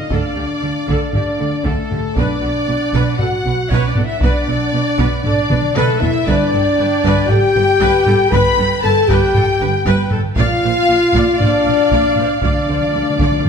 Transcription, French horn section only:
0.00 0.12 D#4 medium
0.12 1.11 D4 medium
1.13 1.64 D4 loud
1.64 2.16 A3 medium
2.16 3.19 D4 loud
3.18 3.69 F#4 loud
3.71 3.88 C#4 medium
3.88 4.05 D4 medium
4.03 4.21 E4 medium
4.19 5.07 D4 loud
5.24 5.74 D4 loud
5.75 6.01 A3 loud
6.01 6.27 E4 loud
6.28 7.30 D4 loud
7.28 8.32 G4 loud
8.30 8.83 B4 loud
8.83 9.08 A4 loud
9.07 10.11 G4 loud
10.35 11.35 F4 loud
11.39 12.40 D4 loud
12.41 13.48 D4 medium

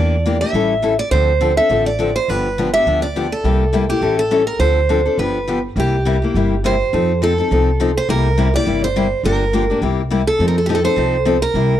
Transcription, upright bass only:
0.00 0.42 E2 medium
0.53 1.00 A1 medium
1.11 1.58 D2 medium
1.70 2.16 A1 medium
2.28 2.75 G1 medium
2.86 3.33 D2 medium
3.44 3.90 C2 medium
4.01 4.48 A1 medium
4.59 5.06 D2 medium
5.18 5.64 G1 medium
5.76 6.22 C2 medium
6.34 6.81 G1 medium
6.93 7.39 F2 medium
7.51 7.97 C2 medium
8.09 8.55 C2 medium
8.66 9.12 G1 medium
9.23 9.70 G1 medium
9.82 10.28 C2 medium
10.39 10.86 F2 medium
10.97 11.43 C2 medium
11.54 11.80 C2 medium

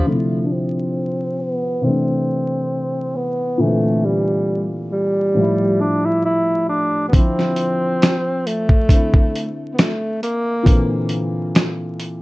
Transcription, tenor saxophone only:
0.08 0.47 A3 medium
0.45 0.54 D4 medium
0.52 1.42 C4 medium
1.40 1.85 B3 medium
1.84 3.17 C4 medium
3.16 3.62 B3 medium
3.61 4.06 A3 medium
4.05 4.68 G3 medium
4.93 5.82 G3 loud
5.81 6.07 D4 medium
6.06 6.25 E4 medium
6.25 6.66 E4 loud
6.69 7.05 D4 loud
7.08 7.15 B3 medium
7.14 8.48 C4 loud
8.46 9.54 A3 loud
9.73 9.80 B3 medium
9.79 10.22 A3 medium
10.23 11.07 A#3 medium

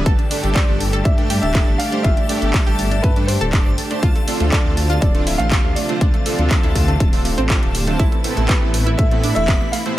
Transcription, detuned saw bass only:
0.06 0.17 G1 loud
0.44 0.54 G1 loud
0.68 1.02 G1 medium
1.05 1.39 G2 medium
1.43 1.63 D1 medium
1.68 1.78 G1 loud
2.04 2.15 G1 loud
2.42 2.52 G1 loud
2.67 3.00 G1 medium
3.04 3.38 G2 medium
3.41 3.61 D1 medium
3.66 3.76 G1 medium
4.03 4.13 D2 loud
4.40 4.50 D2 loud
4.65 4.99 D2 loud
5.02 5.36 D1 medium
5.39 5.60 A1 medium
5.64 5.74 D2 medium
6.01 6.12 D2 loud
6.39 6.49 D2 loud
6.63 6.97 D2 loud
7.00 7.34 D1 medium
7.38 7.58 A1 medium
7.63 7.96 D1 medium
7.99 8.10 A1 loud
8.37 8.47 A1 loud
8.62 8.95 A1 medium
8.99 9.33 A2 medium
9.36 9.56 E1 medium
9.61 9.71 A1 loud

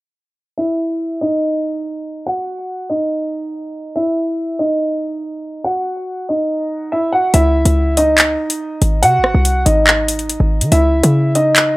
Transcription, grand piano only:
0.58 1.18 E4 medium
0.58 1.17 E5 medium
1.21 2.23 D#4 medium
1.21 2.23 D#5 medium
2.27 2.87 F#4 medium
2.27 2.86 F#5 loud
2.90 3.92 D#4 medium
2.90 3.91 D#5 medium
3.96 4.56 E4 medium
3.96 4.55 E5 medium
4.59 5.61 D#4 medium
4.59 5.61 D#5 medium
5.64 6.25 F#4 medium
5.64 6.24 F#5 loud
6.29 6.89 D#4 medium
6.29 6.88 D#5 medium
6.92 7.10 E4 medium
6.92 7.10 E5 medium
7.12 7.31 F#4 medium
7.12 7.30 F#5 medium
7.34 7.94 E4 medium
7.34 7.93 E5 loud
7.97 8.99 D#4 medium
7.97 8.99 D#5 medium
9.03 9.63 F#4 medium
9.03 9.62 F#5 loud
9.66 10.68 D#4 medium
9.66 10.68 D#5 medium
10.72 11.32 E4 medium
10.72 11.31 E5 loud
11.35 11.77 D#4 medium
11.35 11.77 D#5 medium

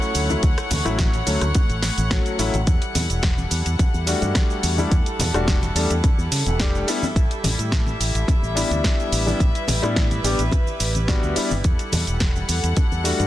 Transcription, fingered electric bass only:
0.15 0.35 D2 medium
0.43 0.53 D2 loud
0.71 0.81 D2 medium
0.86 1.21 A1 medium
1.27 1.37 D2 loud
1.41 1.51 D2 medium
1.70 1.89 A1 medium
1.98 2.17 A1 medium
2.39 2.50 A1 medium
2.54 2.63 A1 loud
2.67 2.78 E2 loud
2.95 3.06 E2 medium
3.10 3.45 E1 medium
3.51 3.62 E2 loud
3.66 3.75 E2 medium
3.79 muted fingered electric bass stroke soft
3.94 4.14 E2 medium
4.22 4.32 G2 loud
4.63 4.84 E2 medium
4.91 5.02 E2 loud
5.19 5.30 E2 medium
5.34 5.69 E1 medium
5.75 5.86 E2 loud
5.90 6.00 E2 medium
6.18 6.28 E2 loud
6.31 6.42 C#3 loud
6.46 6.81 E1 loud
7.16 7.26 A1 loud
7.44 7.54 A1 medium
7.59 7.94 A2 medium
8.00 8.10 A1 loud
8.15 8.24 A1 medium
8.43 8.62 A1 medium
8.71 8.80 D2 loud
9.12 9.32 A1 medium
9.40 9.51 A1 medium
9.68 9.79 A1 medium
9.83 10.18 A2 medium
10.24 10.35 A1 loud
10.39 10.48 A1 medium
10.80 11.16 A1 medium
11.23 11.32 D2 loud
11.37 muted fingered electric bass stroke soft
11.51 11.61 G1 medium
11.65 11.75 E2 loud
11.93 12.03 E2 medium
12.07 12.42 E1 medium
12.49 12.59 E2 loud
12.63 12.73 E2 medium
12.92 13.11 E2 medium
13.20 13.27 G2 loud

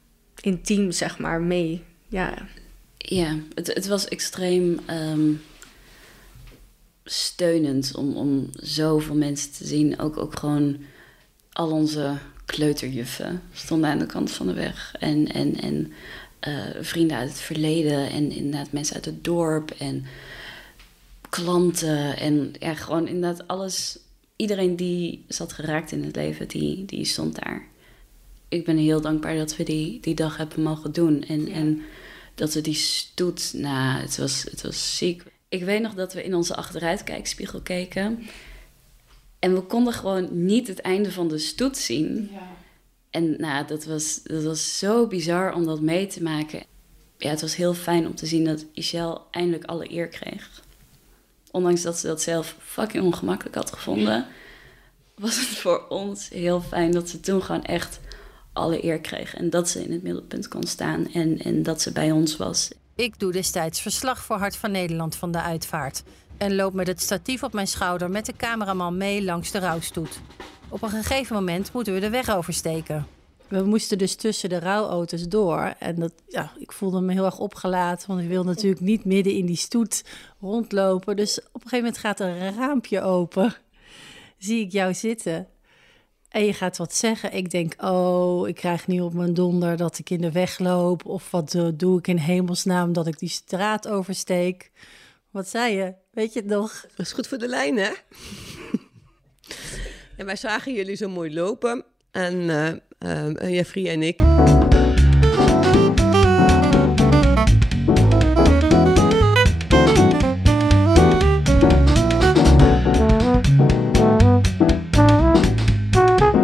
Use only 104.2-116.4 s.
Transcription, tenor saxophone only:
104.24 104.63 E4 medium
105.22 105.36 A4 medium
105.37 105.50 G4 medium
105.49 105.63 E4 medium
105.65 105.75 F#4 medium
105.73 105.88 G4 loud
105.89 106.00 B3 medium
105.99 106.13 E4 medium
106.14 106.26 G4 loud
106.25 106.61 F#4 medium
106.62 106.73 D4 medium
106.72 106.87 C#4 medium
106.88 106.99 F#3 soft
106.97 107.11 A3 medium
107.12 107.24 D4 loud
107.23 107.36 C#4 medium
107.37 107.43 A3 medium
108.12 108.24 E4 medium
108.23 108.35 D#4 medium
108.36 108.50 E4 medium
108.48 108.62 C#4 medium
108.62 108.72 D#4 medium
108.71 108.85 E4 medium
108.86 108.99 F#4 medium
108.97 109.12 G#4 medium
109.11 109.24 A4 loud
109.22 109.35 G#4 medium
109.36 109.42 B4 loud
109.72 109.86 C5 loud
109.88 109.98 A4 loud
109.97 110.12 F#4 medium
110.13 110.22 D4 medium
110.23 110.32 C4 medium
110.47 110.88 D4 medium
110.86 110.99 E4 loud
110.97 111.23 F#4 medium
111.22 111.37 G4 loud
111.48 111.88 C#4 medium
111.87 111.98 D4 medium
111.96 112.21 E4 medium
112.23 112.31 F#4 medium

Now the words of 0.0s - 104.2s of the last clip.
intiem, zeg maar, mee. Ja, ja het, het was extreem. Um steunend om, om zoveel mensen te zien. Ook, ook gewoon al onze kleuterjuffen stonden aan de kant van de weg. En, en, en uh, vrienden uit het verleden en inderdaad mensen uit het dorp en klanten. En ja, gewoon inderdaad alles. Iedereen die zat geraakt in het leven, die, die stond daar. Ik ben heel dankbaar dat we die, die dag hebben mogen doen. En, ja. en dat we die stoet, nou, het was, het was ziek. Ik weet nog dat we in onze achteruitkijkspiegel keken. En we konden gewoon niet het einde van de stoet zien. Ja. En nou, dat was, dat was zo bizar om dat mee te maken. Ja, het was heel fijn om te zien dat Michelle eindelijk alle eer kreeg. Ondanks dat ze dat zelf fucking ongemakkelijk had gevonden, was het voor ons heel fijn dat ze toen gewoon echt alle eer kreeg. En dat ze in het middelpunt kon staan en, en dat ze bij ons was. Ik doe destijds verslag voor Hart van Nederland van de uitvaart. En loop met het statief op mijn schouder met de cameraman mee langs de rouwstoet. Op een gegeven moment moeten we de weg oversteken. We moesten dus tussen de rouwauto's door. En dat, ja, ik voelde me heel erg opgelaten, want ik wil natuurlijk niet midden in die stoet rondlopen. Dus op een gegeven moment gaat er een raampje open. Zie ik jou zitten. En je gaat wat zeggen. Ik denk, oh, ik krijg nu op mijn donder dat ik in de weg loop. Of wat uh, doe ik in hemelsnaam dat ik die straat oversteek. Wat zei je? Weet je het nog? Dat is goed voor de lijn, hè? en wij zagen jullie zo mooi lopen. En uh, uh, Jeffrey en ik.